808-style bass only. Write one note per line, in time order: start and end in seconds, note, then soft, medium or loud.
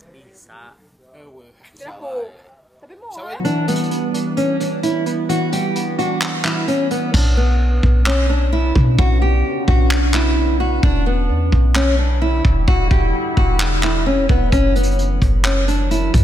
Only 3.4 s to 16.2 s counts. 7.14 7.80 B1 loud
7.83 8.72 B1 loud
8.76 8.98 B2 loud
8.99 9.43 B1 loud
9.68 10.79 B1 loud
10.83 11.31 E1 loud
11.29 11.51 E2 loud
11.52 12.41 B1 loud
12.45 12.67 E1 loud
12.68 12.90 E1 loud
12.91 13.13 E1 loud
13.37 14.08 E1 loud
14.06 14.19 F#1 loud
14.18 14.29 E1 loud
14.29 14.51 E1 loud
14.52 15.19 F#1 loud
15.22 16.10 F#1 loud
16.14 16.24 F#2 loud